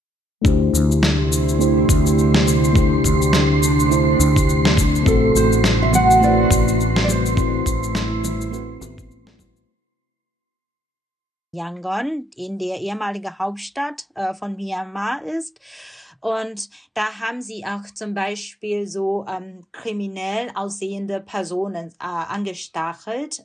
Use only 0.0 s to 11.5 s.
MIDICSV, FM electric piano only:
0, 0, Header, 1, 2, 480
1, 0, Start_track
1, 0, Tempo, 576923
1, 372, Time_signature, 4, 2, 24, 8
1, 9595, End_track
2, 0, Start_track
2, 0, Title_t, "FM electric piano"
2, 0, Program_c, 0, 5
2, 346, Note_on_c, 0, 57, 77
2, 360, Note_on_c, 0, 62, 67
2, 372, Note_on_c, 0, 64, 69
2, 384, Note_on_c, 0, 67, 72
2, 395, Note_on_c, 0, 72, 77
2, 542, Control_c, 0, 64, 127
2, 1294, Note_off_c, 0, 57, 0
2, 1301, Note_off_c, 0, 62, 0
2, 1307, Note_off_c, 0, 64, 0
2, 1314, Note_off_c, 0, 67, 0
2, 1319, Note_off_c, 0, 72, 0
2, 1320, Note_on_c, 0, 57, 76
2, 1325, Note_on_c, 0, 62, 74
2, 1331, Note_on_c, 0, 64, 68
2, 1337, Note_on_c, 0, 67, 73
2, 1342, Note_on_c, 0, 72, 89
2, 1465, Note_off_c, 0, 57, 0
2, 1467, Note_off_c, 0, 62, 0
2, 1470, Note_off_c, 0, 64, 0
2, 1473, Note_off_c, 0, 67, 0
2, 1476, Note_off_c, 0, 72, 0
2, 2266, Note_on_c, 0, 57, 80
2, 2278, Note_on_c, 0, 62, 66
2, 2290, Note_on_c, 0, 64, 72
2, 2301, Note_on_c, 0, 67, 66
2, 2312, Note_on_c, 0, 72, 84
2, 3215, Note_off_c, 0, 57, 0
2, 3221, Note_off_c, 0, 62, 0
2, 3227, Note_off_c, 0, 64, 0
2, 3232, Note_off_c, 0, 67, 0
2, 3235, Note_on_c, 0, 57, 78
2, 3238, Note_off_c, 0, 72, 0
2, 3241, Note_on_c, 0, 62, 70
2, 3248, Note_on_c, 0, 64, 71
2, 3256, Note_on_c, 0, 67, 69
2, 3262, Note_on_c, 0, 72, 92
2, 3382, Note_off_c, 0, 57, 0
2, 3385, Note_off_c, 0, 62, 0
2, 3389, Note_off_c, 0, 64, 0
2, 3393, Note_off_c, 0, 67, 0
2, 3396, Note_off_c, 0, 72, 0
2, 4182, Note_on_c, 0, 57, 80
2, 4196, Note_on_c, 0, 60, 69
2, 4206, Note_on_c, 0, 64, 74
2, 4219, Note_on_c, 0, 66, 73
2, 4224, Control_c, 0, 64, 0
2, 4232, Note_on_c, 0, 72, 88
2, 4347, Control_c, 0, 64, 127
2, 5133, Note_off_c, 0, 57, 0
2, 5140, Note_off_c, 0, 60, 0
2, 5145, Note_off_c, 0, 64, 0
2, 5151, Note_off_c, 0, 66, 0
2, 5158, Note_off_c, 0, 72, 0
2, 5162, Note_on_c, 0, 57, 79
2, 5167, Note_on_c, 0, 60, 75
2, 5173, Note_on_c, 0, 64, 69
2, 5179, Note_on_c, 0, 66, 72
2, 5186, Note_on_c, 0, 71, 90
2, 5306, Note_off_c, 0, 57, 0
2, 5308, Note_off_c, 0, 60, 0
2, 5311, Note_off_c, 0, 64, 0
2, 5314, Note_off_c, 0, 66, 0
2, 5318, Note_off_c, 0, 71, 0
2, 6112, Note_on_c, 0, 57, 80
2, 6125, Note_on_c, 0, 60, 69
2, 6135, Note_on_c, 0, 64, 78
2, 6149, Note_on_c, 0, 66, 68
2, 6159, Note_on_c, 0, 72, 86
2, 7058, Note_off_c, 0, 57, 0
2, 7064, Note_off_c, 0, 60, 0
2, 7069, Note_off_c, 0, 64, 0
2, 7076, Note_off_c, 0, 66, 0
2, 7078, Note_on_c, 0, 57, 85
2, 7081, Note_off_c, 0, 72, 0
2, 7083, Note_on_c, 0, 60, 72
2, 7091, Note_on_c, 0, 64, 73
2, 7096, Note_on_c, 0, 66, 75
2, 7101, Note_on_c, 0, 71, 91
2, 7224, Note_off_c, 0, 57, 0
2, 7226, Note_off_c, 0, 60, 0
2, 7230, Note_off_c, 0, 64, 0
2, 7233, Note_off_c, 0, 66, 0
2, 7235, Note_off_c, 0, 71, 0
2, 7320, Note_on_c, 0, 57, 99
2, 7326, Note_on_c, 0, 60, 86
2, 7331, Note_on_c, 0, 64, 86
2, 7338, Note_on_c, 0, 66, 82
2, 7345, Note_on_c, 0, 59, 103
2, 7671, Note_off_c, 0, 57, 0
2, 7674, Note_off_c, 0, 60, 0
2, 7677, Note_off_c, 0, 64, 0
2, 7680, Note_off_c, 0, 66, 0
2, 7684, Note_off_c, 0, 59, 0
2, 7698, Note_on_c, 0, 57, 79
2, 7703, Note_on_c, 0, 60, 67
2, 7709, Note_on_c, 0, 64, 74
2, 7716, Note_on_c, 0, 66, 66
2, 7723, Note_on_c, 0, 71, 83
2, 7781, Note_off_c, 0, 57, 0
2, 7784, Note_off_c, 0, 60, 0
2, 7787, Note_off_c, 0, 64, 0
2, 7790, Note_off_c, 0, 66, 0
2, 7794, Note_off_c, 0, 71, 0
2, 7800, Note_on_c, 0, 57, 75
2, 7806, Note_on_c, 0, 60, 71
2, 7813, Note_on_c, 0, 64, 71
2, 7820, Note_on_c, 0, 66, 69
2, 7823, Note_on_c, 0, 72, 80
2, 8022, Note_off_c, 0, 57, 0
2, 8025, Note_off_c, 0, 60, 0
2, 8028, Note_off_c, 0, 64, 0
2, 8032, Note_off_c, 0, 66, 0
2, 8033, Note_off_c, 0, 72, 0
2, 8062, Control_c, 0, 64, 0
2, 9595, End_track
0, 0, End_of_file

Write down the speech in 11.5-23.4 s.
Yangon, in der ehemaligen Hauptstadt äh, von Myanmar ist. Und da haben sie auch zum Beispiel so ähm, kriminell aussehende Personen äh, angestachelt.